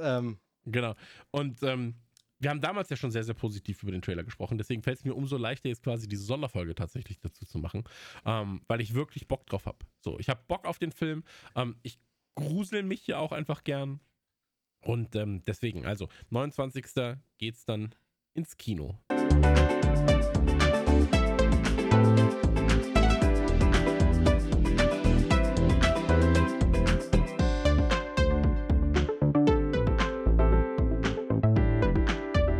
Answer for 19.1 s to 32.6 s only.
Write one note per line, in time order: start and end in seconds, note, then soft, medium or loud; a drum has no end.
19.10 21.11 D3 medium
19.10 19.28 A3 medium
19.10 23.18 A3 medium
19.10 19.28 C4 medium
19.10 23.18 C4 medium
19.10 19.35 D4 medium
19.10 19.29 F#4 loud
19.10 19.35 F#4 medium
19.10 21.11 F#4 medium
19.10 19.29 A4 loud
19.10 19.35 C5 medium
19.10 20.13 F#5 loud
19.18 shaker medium
19.30 19.65 D2 medium
19.30 muted clean electric guitar stroke soft
19.30 closed hi-hat medium
19.43 19.55 A3 medium
19.43 19.55 C4 medium
19.43 19.53 D4 medium
19.43 19.53 F#4 medium
19.43 19.54 F#4 medium
19.43 19.54 A4 medium
19.43 19.54 B4 loud
19.43 closed hi-hat medium
19.43 shaker medium
19.56 20.38 D4 medium
19.56 20.38 F#4 medium
19.56 20.38 C5 loud
19.56 muted clean electric guitar stroke soft
19.56 snare medium
19.56 clap loud
19.56 closed hi-hat medium
19.56 shaker medium
19.69 19.81 A3 medium
19.69 19.81 C4 medium
19.69 19.82 F#4 medium
19.69 19.82 A4 medium
19.69 shaker medium
19.82 20.17 D3 medium
19.82 19.93 A3 medium
19.82 19.94 C4 medium
19.82 19.94 F#4 medium
19.82 19.94 A4 medium
19.82 kick medium
19.82 closed hi-hat medium
19.95 muted clean electric guitar stroke medium
19.95 shaker soft
20.08 20.22 A3 medium
20.08 20.21 C4 medium
20.08 20.21 F#4 medium
20.08 20.20 A4 medium
20.08 20.57 D5 medium
20.08 kick medium
20.08 closed hi-hat medium
20.08 shaker medium
20.21 muted clean electric guitar stroke medium
20.21 shaker medium
20.34 20.69 D2 loud
20.34 muted clean electric guitar stroke soft
20.34 kick medium
20.34 closed hi-hat medium
20.47 20.59 A3 soft
20.47 20.59 C4 medium
20.47 20.59 F#4 medium
20.47 20.59 A4 medium
20.47 shaker medium
20.60 21.14 D5 loud
20.60 muted clean electric guitar stroke soft
20.60 snare medium
20.60 clap loud
20.60 closed hi-hat loud
20.60 shaker medium
20.73 20.85 A3 medium
20.73 20.85 C4 medium
20.73 20.85 F#4 medium
20.73 20.85 A4 medium
20.73 shaker medium
20.86 21.04 D2 loud
20.86 21.01 A3 medium
20.86 20.99 C4 medium
20.86 20.99 F#4 medium
20.86 20.99 A4 loud
20.86 open hi-hat medium
20.86 shaker soft
21.00 muted clean electric guitar stroke soft
21.00 shaker soft
21.12 21.37 G3 medium
21.12 21.74 C4 medium
21.12 21.37 C4 loud
21.12 21.37 E4 medium
21.12 21.74 G4 medium
21.12 25.26 G4 medium
21.12 21.74 A4 medium
21.12 21.37 A4 loud
21.12 21.40 E5 loud
21.12 kick loud
21.12 closed hi-hat medium
21.12 shaker medium
21.26 shaker soft
21.39 21.73 A1 medium
21.39 21.93 C5 medium
21.39 closed hi-hat medium
21.52 21.63 G3 medium
21.52 21.63 C4 medium
21.52 21.63 E4 medium
21.52 21.63 A4 medium
21.52 kick medium
21.52 closed hi-hat medium
21.52 shaker soft
21.65 muted clean electric guitar stroke soft
21.65 snare loud
21.65 clap loud
21.65 closed hi-hat medium
21.65 shaker medium
21.78 21.90 G3 medium
21.78 21.90 C4 medium
21.78 21.91 E4 medium
21.78 21.91 A4 medium
21.78 shaker medium
21.91 22.26 A2 medium
21.91 22.02 G3 medium
21.91 22.01 C4 medium
21.91 22.02 C4 medium
21.91 22.03 E4 medium
21.91 22.01 G4 medium
21.91 22.02 A4 medium
21.91 22.03 A4 medium
21.91 22.03 B4 medium
21.91 closed hi-hat medium
22.04 22.85 C4 medium
22.04 22.86 G4 medium
22.04 22.86 A4 medium
22.04 muted clean electric guitar stroke soft
22.04 shaker soft
22.17 22.31 G3 medium
22.17 22.30 C4 medium
22.17 22.29 E4 medium
22.17 22.29 A4 loud
22.17 22.66 C5 medium
22.17 closed hi-hat medium
22.17 shaker medium
22.30 muted clean electric guitar stroke medium
22.30 shaker medium
22.43 22.78 A1 loud
22.43 muted clean electric guitar stroke soft
22.43 kick medium
22.43 closed hi-hat medium
22.56 22.68 G3 medium
22.56 22.68 C4 medium
22.56 22.67 E4 medium
22.56 22.67 A4 medium
22.56 shaker soft
22.69 muted clean electric guitar stroke soft
22.69 snare medium
22.69 clap loud
22.69 closed hi-hat loud
22.69 shaker medium
22.82 muted clean electric guitar stroke soft
22.82 shaker medium
22.95 23.13 A1 loud
22.95 23.08 G3 medium
22.95 23.08 C4 medium
22.95 23.08 E4 loud
22.95 23.07 A4 medium
22.95 23.02 E5 loud
22.95 open hi-hat medium
22.95 shaker soft
23.03 23.10 F#5 loud
23.08 23.20 G3 medium
23.08 23.20 C4 medium
23.08 23.20 E4 medium
23.08 23.20 A4 medium
23.08 23.96 E5 loud
23.08 shaker soft
23.21 27.35 E3 medium
23.21 23.46 G3 medium
23.21 25.28 B3 medium
23.21 23.52 D4 medium
23.21 27.35 D4 medium
23.21 23.46 D4 medium
23.21 23.52 E4 medium
23.21 23.46 E4 loud
23.21 23.52 G4 medium
23.21 23.46 B4 loud
23.21 kick loud
23.21 closed hi-hat medium
23.21 shaker medium
23.35 shaker soft
23.48 23.82 E1 medium
23.48 muted clean electric guitar stroke soft
23.48 closed hi-hat medium
23.60 23.72 G3 medium
23.60 23.71 D4 medium
23.60 23.72 D4 medium
23.60 23.71 E4 medium
23.60 23.72 E4 medium
23.60 23.71 G4 medium
23.60 23.72 B4 medium
23.60 kick medium
23.60 closed hi-hat medium
23.60 shaker medium
23.74 24.55 D4 medium
23.74 24.55 E4 medium
23.74 24.55 G4 medium
23.74 snare medium
23.74 clap loud
23.74 closed hi-hat medium
23.74 shaker medium
23.86 23.99 G3 medium
23.86 23.99 D4 medium
23.86 23.99 E4 medium
23.86 24.00 B4 medium
23.86 shaker medium
24.00 24.34 E2 medium
24.00 24.11 G3 medium
24.00 24.11 D4 medium
24.00 24.11 E4 medium
24.00 24.11 B4 medium
24.00 kick medium
24.00 closed hi-hat medium
24.13 muted clean electric guitar stroke soft
24.13 shaker soft
24.26 24.40 G3 medium
24.26 24.38 D4 medium
24.26 24.38 E4 medium
24.26 24.38 B4 loud
24.26 24.78 D5 loud
24.26 kick loud
24.26 closed hi-hat medium
24.26 shaker medium
24.39 muted clean electric guitar stroke medium
24.39 shaker medium
24.52 24.87 E1 loud
24.52 muted clean electric guitar stroke soft
24.52 kick medium
24.52 closed hi-hat medium
24.65 24.77 G3 medium
24.65 24.76 D4 medium
24.65 24.76 E4 medium
24.65 24.76 B4 medium
24.65 shaker medium
24.78 25.32 D5 loud
24.78 muted clean electric guitar stroke soft
24.78 snare medium
24.78 clap loud
24.78 closed hi-hat loud
24.78 shaker medium
24.91 25.03 G3 medium
24.91 25.03 D4 medium
24.91 25.02 E4 medium
24.91 25.02 B4 medium
24.91 shaker medium
25.04 25.22 E1 loud
25.04 25.18 G3 medium
25.04 25.17 D4 medium
25.04 25.17 E4 loud
25.04 25.16 B4 loud
25.04 open hi-hat medium
25.04 shaker soft
25.17 muted clean electric guitar stroke soft
25.17 shaker medium
25.30 25.54 G3 medium
25.30 25.92 C4 medium
25.30 27.37 C4 medium
25.30 25.54 C4 medium
25.30 25.92 E4 medium
25.30 25.55 E4 medium
25.30 27.37 G4 medium
25.30 25.92 B4 medium
25.30 25.55 B4 medium
25.30 25.82 E5 loud
25.30 kick loud
25.30 closed hi-hat medium
25.30 shaker medium
25.44 shaker soft
25.56 25.91 E1 medium
25.56 muted clean electric guitar stroke soft
25.56 closed hi-hat medium
25.69 25.81 G3 soft
25.69 25.81 C4 medium
25.69 25.81 E4 medium
25.69 25.80 B4 medium
25.69 kick medium
25.69 closed hi-hat medium
25.69 shaker medium
25.82 26.37 E5 loud
25.82 muted clean electric guitar stroke soft
25.82 snare medium
25.82 clap loud
25.82 closed hi-hat loud
25.82 shaker medium
25.95 26.07 G3 medium
25.95 26.08 C4 medium
25.95 26.08 E4 medium
25.95 26.08 B4 medium
25.95 shaker medium
26.09 26.43 E2 medium
26.09 26.20 G3 medium
26.09 26.19 C4 medium
26.09 26.20 C4 medium
26.09 26.19 E4 medium
26.09 26.20 E4 medium
26.09 26.19 B4 medium
26.09 26.20 B4 medium
26.09 closed hi-hat medium
26.22 27.03 C4 medium
26.22 27.03 E4 medium
26.22 27.03 C5 medium
26.22 muted clean electric guitar stroke medium
26.22 closed hi-hat medium
26.22 shaker soft
26.35 26.49 G3 medium
26.35 26.47 C4 medium
26.35 26.47 E4 medium
26.35 26.47 B4 medium
26.35 27.09 C5 medium
26.35 closed hi-hat medium
26.35 shaker medium
26.48 muted clean electric guitar stroke soft
26.48 shaker medium
26.61 26.95 E1 loud
26.61 muted clean electric guitar stroke soft
26.61 kick medium
26.61 closed hi-hat medium
26.74 26.85 G3 medium
26.74 26.85 C4 medium
26.74 26.85 E4 medium
26.74 26.85 B4 medium
26.74 shaker soft
26.87 muted clean electric guitar stroke soft
26.87 snare medium
26.87 clap loud
26.87 closed hi-hat loud
26.87 shaker medium
27.00 muted clean electric guitar stroke soft
27.00 shaker medium
27.13 27.22 E1 loud
27.13 27.26 G3 medium
27.13 27.25 C4 medium
27.13 27.25 E4 loud
27.13 27.25 B4 medium
27.13 closed hi-hat medium
27.13 shaker medium
27.26 27.38 G3 medium
27.26 27.37 C4 medium
27.26 27.37 E4 medium
27.26 27.37 B4 medium
27.26 shaker soft
27.39 27.47 F#3 medium
27.39 27.70 D4 medium
27.39 27.70 F#4 medium
27.39 27.70 C5 loud
27.39 kick loud
27.39 crash medium
27.65 27.82 D2 medium
27.65 27.92 D5 loud
27.78 28.19 D4 medium
27.78 27.86 D4 medium
27.78 28.19 F#4 medium
27.78 28.19 C5 medium
27.78 kick medium
27.91 27.99 F#4 medium
27.91 28.15 C5 loud
27.91 snare medium
27.91 clap loud
28.17 28.52 D2 medium
28.17 29.52 C5 loud
28.17 kick medium
28.30 29.12 D4 medium
28.30 29.12 F#4 medium
28.30 29.12 C5 medium
28.30 28.38 D5 medium
28.44 28.51 F#3 medium
28.44 kick medium
28.69 29.04 D2 medium
28.69 28.77 C4 medium
28.69 kick medium
28.83 28.90 D4 medium
28.96 29.03 F#4 loud
28.96 snare medium
28.96 clap loud
29.09 29.16 A4 medium
29.22 29.30 D2 medium
29.22 29.29 C5 medium
29.35 29.76 D3 medium
29.35 29.42 D5 loud
29.47 29.55 G3 medium
29.47 29.78 C4 medium
29.47 29.78 G4 medium
29.47 29.74 A4 medium
29.47 29.78 A4 medium
29.47 kick loud
29.73 29.91 A1 medium
29.73 29.85 B4 medium
29.87 30.27 C4 medium
29.87 29.94 E4 medium
29.87 30.28 G4 medium
29.87 30.28 A4 medium
29.87 kick medium
30.00 30.07 G4 medium
30.00 30.74 C5 medium
30.00 snare medium
30.00 clap loud
30.26 30.60 A1 medium
30.39 30.49 C4 medium
30.39 30.49 G4 medium
30.39 30.49 A4 medium
30.39 30.46 E5 medium
30.52 30.59 G3 medium
30.52 31.33 C4 medium
30.52 31.34 G4 medium
30.52 31.34 A4 medium
30.78 31.13 A1 medium
30.78 30.85 C4 medium
30.78 kick medium
30.91 30.99 E4 medium
31.04 31.11 G4 loud
31.04 snare medium
31.04 clap loud
31.17 31.25 A4 medium
31.30 31.39 A1 medium
31.30 31.38 C5 medium
31.43 31.84 A2 medium
31.43 31.51 E5 loud
31.56 31.64 G3 medium
31.56 31.87 D4 medium
31.56 31.87 E4 medium
31.56 31.87 G4 medium
31.56 kick loud
31.82 32.00 E1 medium
31.82 32.36 B4 medium
31.95 32.36 D4 medium
31.95 32.03 E4 loud
31.95 32.36 E4 medium
31.95 32.36 G4 medium
31.95 kick medium
32.08 32.16 G4 medium
32.08 snare medium
32.08 clap loud
32.34 32.60 E1 medium
32.34 32.60 D5 loud
32.34 kick medium
32.47 32.60 D4 medium
32.47 32.60 E4 medium
32.47 32.60 G4 medium
32.47 32.55 E5 medium